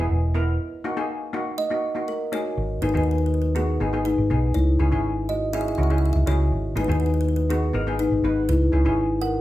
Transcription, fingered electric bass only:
0.11 0.57 E1 medium
2.57 2.80 G#1 loud
2.82 2.94 G#1 loud
2.95 3.77 D#2 loud
3.81 4.15 G#1 medium
4.18 4.29 G#1 medium
4.31 4.53 B1 medium
4.56 4.78 C#2 loud
4.80 4.91 C#2 loud
4.92 5.74 G#1 loud
5.78 6.12 C#2 medium
6.16 6.27 C#2 medium
6.27 6.50 C#2 medium
6.52 6.75 G#1 loud
6.76 6.88 G#1 loud
6.88 7.70 D#2 loud
7.74 8.09 G#1 medium
8.12 8.23 G#1 medium
8.24 8.47 G#1 medium
8.49 8.71 C#2 loud
8.73 8.84 C#2 loud
8.85 9.40 G#1 loud

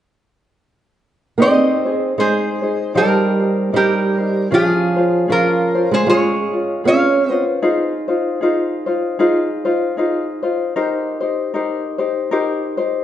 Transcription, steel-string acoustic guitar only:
1.38 2.12 C4 medium
2.18 2.91 G#3 medium
2.95 3.69 G3 medium
3.74 4.47 G3 medium
4.52 5.25 F3 medium
5.30 5.87 F3 medium
5.91 6.05 G#3 medium
6.07 6.81 G#3 medium
6.85 7.30 C#4 medium
7.30 7.43 B3 medium

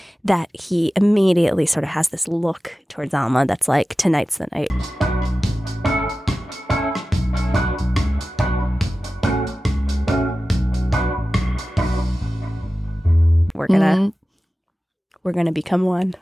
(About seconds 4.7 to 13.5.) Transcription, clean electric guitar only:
5.00 5.19 D4 medium
5.00 5.19 F#4 medium
5.00 5.20 B4 medium
5.84 6.03 C#4 loud
5.84 6.03 E4 loud
5.84 6.04 A4 loud
6.08 muted clean electric guitar stroke medium
6.69 6.88 C#4 medium
6.69 6.88 E4 medium
6.69 6.88 A4 loud
7.54 7.72 D4 medium
7.54 7.73 F#4 medium
7.54 7.73 B4 medium
8.39 8.57 D4 medium
8.39 8.58 F#4 medium
8.39 8.58 B4 medium
9.23 9.41 A3 loud
9.23 9.42 C#4 loud
9.23 9.42 F#4 loud
9.48 muted clean electric guitar stroke soft
10.07 10.26 A3 medium
10.07 10.26 C#4 medium
10.07 10.26 F#4 medium
10.92 11.11 D4 medium
10.92 11.11 F#4 medium
10.92 11.11 B4 medium
11.78 11.95 D4 medium
11.78 11.96 F#4 medium
11.78 11.96 B4 medium

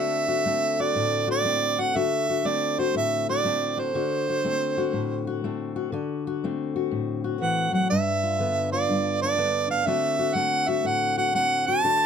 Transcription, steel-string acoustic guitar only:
0.00 1.95 D3 medium
0.00 0.45 A3 medium
0.00 0.46 C4 medium
0.00 0.28 F#4 medium
0.28 0.79 F#4 medium
0.45 1.44 A3 medium
0.45 1.45 C4 medium
0.80 1.27 F#4 medium
0.95 1.95 A2 medium
1.27 1.78 F#4 medium
1.44 2.45 A3 medium
1.44 1.98 C4 medium
1.79 1.96 F#4 medium
1.95 3.94 D3 medium
1.95 2.29 F#4 medium
2.30 2.79 F#4 medium
2.45 3.44 A3 medium
2.45 3.45 C4 medium
2.79 3.29 F#4 medium
2.95 3.94 A2 medium
3.29 3.77 F#4 medium
3.45 4.44 A3 medium
3.45 3.98 C4 medium
3.77 3.95 F#4 medium
3.95 5.91 D3 medium
3.95 4.29 F#4 medium
4.29 4.77 F#4 medium
4.44 5.43 A3 medium
4.44 5.43 C4 medium
4.77 5.26 F#4 medium
4.93 5.92 A2 medium
5.27 5.75 F#4 medium
5.44 5.91 A3 medium
5.44 5.91 C4 medium
5.76 5.90 F#4 medium
5.92 7.41 D3 medium
5.92 6.26 F#4 medium
6.27 6.75 F#4 medium
6.44 7.89 A3 medium
6.44 7.89 C4 medium
6.76 7.23 F#4 medium
6.91 7.90 A2 medium
7.24 7.88 F#4 medium
7.41 7.72 E3 medium
7.73 7.90 F#3 medium
7.91 8.88 G2 medium
7.91 9.23 D4 medium
8.24 8.72 F4 medium
8.39 9.36 D3 medium
8.39 9.37 B3 medium
8.73 9.86 F4 medium
8.89 9.86 G2 medium
9.23 9.69 D4 medium
9.38 9.85 D3 medium
9.38 9.85 B3 medium
9.70 9.87 D4 medium
9.87 11.84 D3 medium
9.87 10.35 A3 medium
9.87 10.36 C4 medium
9.87 10.19 F#4 medium
10.19 10.68 F#4 medium
10.35 11.34 A3 medium
10.35 11.36 C4 medium
10.68 11.17 F#4 medium
10.84 11.83 A2 medium
11.18 11.68 F#4 medium
11.35 12.05 A3 medium
11.35 11.87 C4 medium
11.68 11.84 F#4 medium
11.84 12.05 D3 medium
11.84 12.05 F#4 medium

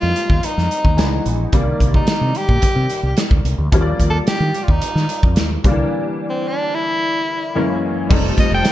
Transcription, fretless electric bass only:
0.03 0.12 F2 medium
0.30 0.39 D#2 medium
0.44 muted fretless electric bass stroke soft
0.58 0.67 F2 medium
0.85 1.00 D#2 medium
0.98 1.18 C#2 medium
1.26 1.45 A#1 medium
1.53 1.72 C2 medium
1.81 2.00 C2 medium
2.08 muted fretless electric bass stroke soft
2.21 2.31 C3 medium
2.49 2.58 A#2 medium
2.63 muted fretless electric bass stroke soft
2.76 2.86 C3 medium
3.03 3.13 C2 medium
3.31 3.41 D2 medium
3.45 3.54 C2 medium
3.58 3.68 D2 medium
3.73 3.92 D#2 medium
4.00 4.19 D#2 medium
4.27 muted fretless electric bass stroke soft
4.40 4.50 D#3 medium
4.68 4.78 D#2 medium
4.82 muted fretless electric bass stroke soft
4.95 5.05 D#3 medium
5.23 5.37 F2 medium
5.37 5.56 D#2 medium
5.65 5.84 C2 medium
8.11 8.30 F1 medium
8.52 8.61 F1 medium

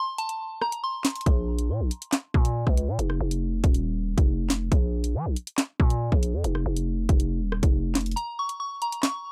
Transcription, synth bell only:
0.00 0.17 C6 medium
0.18 0.59 A5 medium
0.62 0.82 A#5 medium
0.84 1.24 C6 medium
8.16 8.37 A#5 medium
8.39 8.59 C#6 medium
8.60 8.80 C#6 medium
8.82 9.02 A#5 medium
9.03 9.31 C#6 medium

